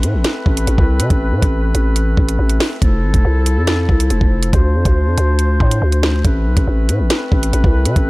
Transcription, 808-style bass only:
0.03 0.15 A2 loud
0.14 0.24 A1 loud
0.46 0.67 A1 loud
0.67 0.78 A1 loud
0.78 1.01 C2 loud
0.99 1.10 C3 loud
1.10 1.33 A1 loud
1.32 1.42 A2 loud
1.42 1.73 A1 loud
1.75 2.16 A1 loud
2.17 2.38 A1 loud
2.39 2.60 A1 loud
2.82 3.05 F1 loud
3.03 3.13 G#1 loud
3.14 3.24 F1 loud
3.25 3.58 C2 loud
3.57 3.87 F2 loud
3.89 4.09 C2 loud
4.10 4.21 F1 loud
4.21 4.52 F1 loud
4.53 4.76 D2 loud
4.75 4.85 F2 loud
4.85 5.08 D2 loud
5.07 5.17 F2 loud
5.18 5.59 D2 loud
5.60 5.81 A2 loud
5.82 6.23 D2 loud
6.25 6.48 A1 loud
6.46 6.56 B1 loud
6.57 6.67 A1 loud
6.67 6.90 A1 loud
6.89 7.01 A2 loud
7.00 7.10 A1 loud
7.32 7.52 A1 loud
7.53 7.63 A1 loud
7.64 7.87 C2 loud
7.85 7.96 C3 loud
7.96 8.10 A1 loud

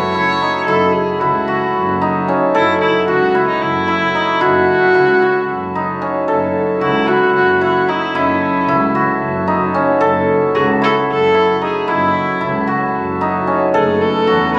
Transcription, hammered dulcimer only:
0.00 2.28 C#4 medium
0.00 0.14 E4 medium
0.00 1.47 F#4 medium
0.00 1.73 A4 medium
0.14 0.48 E4 medium
0.42 0.74 D#4 medium
0.68 1.20 E4 medium
1.21 2.07 E4 medium
1.48 3.07 F#4 medium
2.01 3.41 D#4 medium
2.28 6.01 C#4 medium
2.55 5.47 A4 medium
3.08 5.21 F#4 medium
3.35 3.87 E4 medium
3.88 4.21 E4 medium
4.15 4.47 D#4 medium
4.41 4.94 E4 medium
4.95 5.81 E4 medium
5.22 6.81 F#4 medium
5.75 7.14 D#4 medium
6.02 9.74 C#4 medium
6.28 9.21 A4 medium
6.81 8.94 F#4 medium
7.08 7.61 E4 medium
7.61 7.94 E4 medium
7.88 8.21 D#4 medium
8.15 8.68 E4 medium
8.68 9.54 E4 medium
8.95 10.54 F#4 medium
9.48 10.88 D#4 medium
9.74 13.47 C#4 medium
10.01 12.93 A4 medium
10.55 12.67 F#4 medium
10.82 11.34 E4 medium
11.34 11.68 E4 medium
11.62 11.94 D#4 medium
11.88 12.40 E4 medium
12.41 13.27 E4 medium
12.67 14.27 F#4 medium
13.21 14.59 D#4 medium
13.47 14.59 C#4 medium
13.74 14.59 A4 medium
14.27 14.59 F#4 medium
14.54 14.59 E4 medium

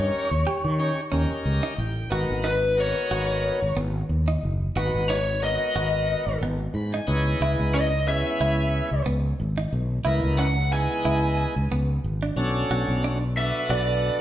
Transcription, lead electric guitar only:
0.00 1.27 C#5 medium
2.45 2.77 B4 medium
2.80 3.74 C#5 medium
5.09 5.42 C#5 medium
5.44 6.39 D#5 medium
7.75 8.07 D#5 medium
8.08 9.03 E5 medium
10.39 10.71 F#5 medium
10.73 11.68 G#5 medium
13.37 13.70 E5 medium
13.70 14.20 D5 medium

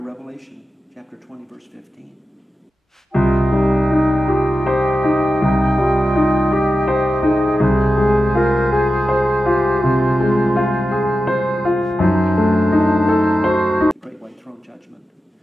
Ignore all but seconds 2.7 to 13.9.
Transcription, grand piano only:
3.14 5.38 C2 soft
3.52 4.13 G3 soft
3.91 4.51 D#4 soft
4.28 4.89 G4 soft
4.66 5.27 C5 soft
5.04 5.42 D#4 soft
5.42 7.58 C2 soft
5.78 6.38 G3 soft
6.15 6.75 D#4 soft
6.52 7.10 G4 soft
6.88 7.46 C5 soft
7.23 7.60 D#4 soft
7.60 9.78 C2 soft
7.97 8.57 G#3 soft
8.35 8.94 F4 soft
8.72 9.31 G#4 soft
9.09 9.68 C5 soft
9.45 10.05 F4 soft
9.84 10.42 C3 soft
10.20 10.78 G#3 soft
10.56 11.14 F4 soft
10.91 11.49 G#4 soft
11.27 11.86 C5 soft
11.65 12.01 F4 soft
11.99 13.91 F#2 soft
12.38 12.95 A3 soft
12.72 13.31 D#4 soft
13.08 13.67 A4 soft
13.44 13.91 C5 soft
13.80 13.91 D#4 soft

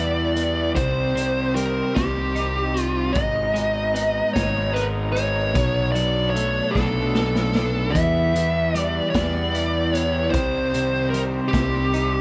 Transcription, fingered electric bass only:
0.00 0.77 E2 medium
0.77 1.81 C2 medium
1.96 3.16 C2 medium
3.16 4.20 G#1 medium
4.36 5.55 G#1 medium
5.55 6.60 B1 medium
6.75 7.95 B1 medium
7.95 8.99 E2 medium
9.14 10.33 E2 medium
10.33 11.38 C2 medium
11.53 12.20 C2 medium

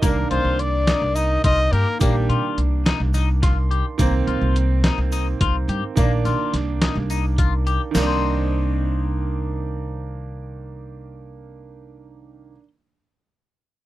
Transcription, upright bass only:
0.03 0.26 C2 medium
0.31 0.43 C2 medium
0.44 0.91 C2 medium
1.02 1.37 C2 medium
1.44 1.67 C2 medium
1.72 1.84 G2 medium
2.01 2.31 A#1 medium
2.29 2.41 C3 medium
2.57 2.92 C2 medium
3.00 3.81 C2 medium
3.99 4.22 C2 medium
4.27 4.39 C2 medium
4.41 4.88 C2 medium
4.98 5.33 C2 medium
5.41 5.64 C2 medium
5.68 5.80 G2 medium
5.97 6.26 A#1 loud
6.25 6.37 C3 medium
6.53 6.88 C2 medium
6.95 7.77 C2 medium
7.95 12.56 C2 medium

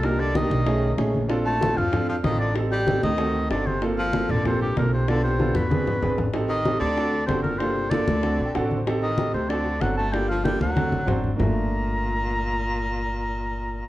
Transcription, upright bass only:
0.00 0.46 C2 medium
0.50 0.95 B1 medium
0.98 1.71 A#1 medium
1.77 2.21 F2 medium
2.24 2.97 A1 medium
3.02 3.47 D2 medium
3.50 4.24 G1 medium
4.30 4.74 A#1 medium
4.76 5.50 B1 medium
5.55 5.99 E2 medium
6.03 6.76 A1 medium
6.80 7.25 D2 medium
7.28 8.02 G1 medium
8.07 8.37 D2 medium
8.39 8.54 A#1 medium
8.55 9.29 A1 medium
9.34 9.78 D2 medium
9.81 10.55 G1 medium
10.60 10.90 D2 medium
10.92 11.07 A1 medium
11.07 11.35 G1 medium
11.39 13.88 G1 medium

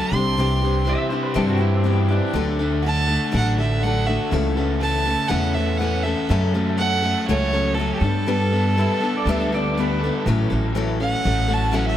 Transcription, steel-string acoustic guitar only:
0.00 0.13 F#3 medium
0.00 0.14 A3 medium
0.00 0.14 C#4 medium
0.00 0.12 A4 medium
0.13 0.38 C4 soft
0.13 0.38 D4 soft
0.13 0.37 G4 medium
0.37 0.62 C3 medium
0.37 0.62 E3 medium
0.37 0.63 C4 medium
0.37 0.62 D4 medium
0.37 0.60 G4 medium
0.61 0.85 C4 soft
0.61 0.86 D4 medium
0.61 0.86 G4 soft
0.85 1.10 E3 medium
0.85 1.11 C4 medium
0.85 1.11 D4 medium
0.85 1.09 G4 medium
1.10 1.34 C4 soft
1.10 1.35 D4 soft
1.10 1.35 G4 medium
1.34 1.60 C3 medium
1.34 1.60 E3 medium
1.34 1.59 C4 medium
1.34 1.58 D4 loud
1.34 1.56 G4 medium
1.57 1.84 C4 soft
1.57 1.84 D4 soft
1.57 1.84 G4 medium
1.84 2.09 E3 medium
1.84 2.10 C4 medium
1.84 2.10 D4 medium
1.84 2.07 G4 medium
2.08 2.35 C4 soft
2.08 2.34 D4 medium
2.08 2.34 G4 medium
2.33 2.59 D3 medium
2.33 2.59 F#3 medium
2.33 2.60 A3 medium
2.33 2.59 D4 medium
2.33 2.58 A4 loud
2.59 2.83 A3 soft
2.59 2.85 D4 medium
2.59 2.84 A4 medium
2.83 3.08 F#3 medium
2.83 3.09 A3 medium
2.83 3.08 D4 medium
2.83 3.07 A4 medium
3.08 3.32 A3 soft
3.08 3.33 D4 soft
3.08 3.33 A4 soft
3.32 3.57 D3 medium
3.32 3.58 F#3 medium
3.32 3.58 A3 medium
3.32 3.58 D4 medium
3.32 3.57 A4 medium
3.58 3.83 A3 soft
3.58 3.84 D4 soft
3.58 3.83 A4 soft
3.83 4.08 F#3 medium
3.83 4.08 A3 medium
3.83 4.07 D4 medium
3.83 4.05 A4 medium
4.07 4.31 A3 soft
4.07 4.33 D4 soft
4.07 4.32 A4 medium
4.31 4.57 C#3 medium
4.31 4.57 E3 medium
4.31 4.57 A3 medium
4.31 4.57 C#4 medium
4.31 4.56 A4 medium
4.57 4.80 A3 soft
4.57 4.82 C#4 medium
4.57 4.82 A4 medium
4.80 5.06 E3 medium
4.80 5.06 A3 medium
4.80 5.06 C#4 medium
4.80 5.05 A4 medium
5.07 5.28 A3 soft
5.07 5.29 C#4 soft
5.07 5.30 A4 medium
5.28 5.54 C#3 medium
5.28 5.55 E3 medium
5.28 5.55 A3 medium
5.28 5.55 C#4 medium
5.28 5.55 A4 medium
5.56 5.79 A3 soft
5.56 5.81 C#4 soft
5.56 5.81 A4 medium
5.79 6.05 E3 medium
5.79 6.05 A3 medium
5.79 6.06 C#4 medium
5.79 6.03 A4 medium
6.05 6.29 A3 soft
6.05 6.30 C#4 soft
6.05 6.30 A4 medium
6.29 6.54 F#2 medium
6.29 6.55 C#3 medium
6.29 6.55 F#3 medium
6.29 6.54 A3 medium
6.29 6.54 C#4 medium
6.29 6.53 A4 medium
6.54 6.77 F#3 medium
6.54 6.78 A3 medium
6.54 6.79 C#4 medium
6.54 6.79 A4 medium
6.78 7.03 F#3 medium
6.78 7.03 A3 medium
6.78 7.01 C#4 medium
6.78 7.01 A4 medium
7.02 7.29 F#3 soft
7.02 7.28 A3 soft
7.02 7.28 C#4 soft
7.02 7.28 A4 medium
7.28 7.53 F#2 medium
7.28 7.54 C#3 medium
7.28 7.54 F#3 medium
7.28 7.54 A3 medium
7.28 7.53 C#4 medium
7.28 7.51 A4 medium
7.53 7.76 F#3 soft
7.53 7.78 A3 medium
7.53 7.78 C#4 soft
7.53 7.78 A4 medium
7.77 8.03 F#3 medium
7.77 8.04 A3 medium
7.77 8.04 C#4 medium
7.77 8.01 A4 medium
8.02 8.27 B3 soft
8.02 8.26 D4 medium
8.02 8.28 A4 medium
8.27 8.52 G3 medium
8.27 8.53 B3 medium
8.27 8.52 D4 medium
8.27 8.51 A4 medium
8.53 8.77 B3 soft
8.53 8.78 D4 soft
8.53 8.77 A4 medium
8.77 9.02 G3 medium
8.77 9.02 B3 medium
8.77 9.02 D4 medium
8.77 8.99 A4 medium
9.00 9.27 D4 soft
9.00 9.26 A4 medium
9.04 9.28 B3 medium
9.27 9.52 G3 medium
9.27 9.53 B3 medium
9.27 9.53 D4 loud
9.27 9.51 A4 loud
9.52 9.77 B3 medium
9.52 9.78 D4 medium
9.52 9.77 A4 medium
9.77 10.02 G3 medium
9.77 10.02 B3 medium
9.77 10.03 D4 medium
9.77 10.02 A4 medium
10.04 10.27 B3 soft
10.04 10.28 D4 medium
10.04 10.27 A4 medium
10.27 10.52 A2 medium
10.27 10.51 E3 medium
10.27 10.52 F#3 medium
10.27 10.51 A3 medium
10.27 10.50 C#4 medium
10.27 10.49 A4 medium
10.50 10.75 F#3 soft
10.50 10.75 A3 medium
10.50 10.76 C#4 medium
10.50 10.75 A4 medium
10.75 11.00 A2 medium
10.75 11.00 E3 medium
10.75 11.01 F#3 medium
10.75 11.01 A3 medium
10.75 11.00 C#4 medium
10.75 10.99 A4 medium
11.00 11.23 F#3 soft
11.00 11.24 A3 soft
11.00 11.25 C#4 soft
11.00 11.25 A4 soft
11.25 11.50 F#3 medium
11.25 11.49 A3 medium
11.25 11.48 C#4 medium
11.25 11.47 A4 medium
11.48 11.72 F#3 soft
11.48 11.72 A3 soft
11.48 11.73 C#4 soft
11.48 11.73 A4 medium
11.71 11.96 A2 medium
11.71 11.96 E3 medium
11.71 11.96 F#3 medium
11.71 11.96 A3 medium
11.71 11.96 C#4 medium
11.71 11.96 A4 medium

